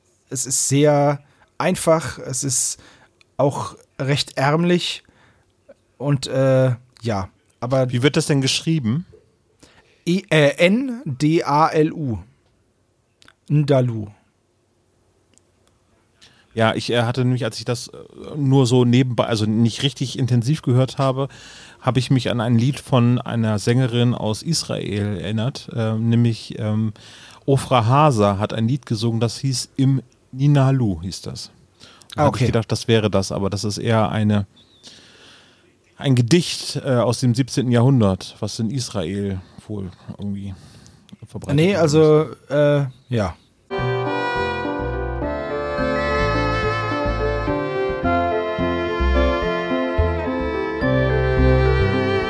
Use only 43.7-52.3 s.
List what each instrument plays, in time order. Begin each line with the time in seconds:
Already playing: harmonium F3 B3 G4, viola G4, clarinet D5
43.78 upright bass B2, felt piano G4
44.06 felt piano D4, viola B4
44.35 upright bass F1, felt piano G4
44.64 felt piano D4, clarinet B4
44.79 upright bass B1
44.93 felt piano G4
45.21 upright bass D2, harmonium D3 C4 F4, felt piano D4, viola A4, clarinet E5
45.50 felt piano A4, clarinet D5
45.78 upright bass D2, felt piano C4, glockenspiel G6
45.96 glockenspiel B6
46.07 felt piano A4
46.15 glockenspiel C7
46.20 upright bass A1
46.35 felt piano D4, clarinet C5
46.63 upright bass A1, felt piano A4, clarinet D5
46.91 felt piano D4
47.05 upright bass A1
47.19 felt piano A4
47.47 upright bass D3, felt piano D4, viola G4, clarinet C5
47.75 felt piano G4
47.89 upright bass D3
48.03 upright bass F2, harmonium F3 A3 A4, felt piano C4, viola F4, clarinet F5
48.31 felt piano A4, clarinet E5
48.58 upright bass F2, felt piano C4
48.87 felt piano A4
49.00 upright bass C2
49.15 felt piano C4, clarinet D5
49.42 upright bass F3, felt piano A4, clarinet E5
49.70 felt piano C4
49.98 upright bass E2, felt piano A4
50.19 viola D#4
50.25 felt piano C4, viola E4, clarinet A4
50.40 upright bass D2
50.54 felt piano G4
50.81 upright bass C2, harmonium C3 E4, felt piano C4, viola G4, clarinet D5, glockenspiel A6
51.09 felt piano A4, clarinet C5
51.37 upright bass C2, felt piano C4
51.65 felt piano A4, clarinet B4
51.80 upright bass G2
51.93 felt piano C4, clarinet A4
52.20 upright bass G2, felt piano G4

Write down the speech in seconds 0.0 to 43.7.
Es ist sehr einfach, es ist auch recht ärmlich und äh, ja, aber Wie wird das denn geschrieben? E äh, N-D-A-L-U. Ndalu. Ja, ich äh, hatte nämlich, als ich das äh, nur so nebenbei, also nicht richtig intensiv gehört habe, habe ich mich an ein Lied von einer Sängerin aus Israel erinnert, äh, nämlich ähm, Ofra Hasa hat ein Lied gesungen, das hieß Im Ninalu, hieß das. Ah, habe ich okay. gedacht, das wäre das, aber das ist eher eine ein Gedicht äh, aus dem 17. Jahrhundert, was in Israel wohl irgendwie verbreitet Nee, also, äh, ja.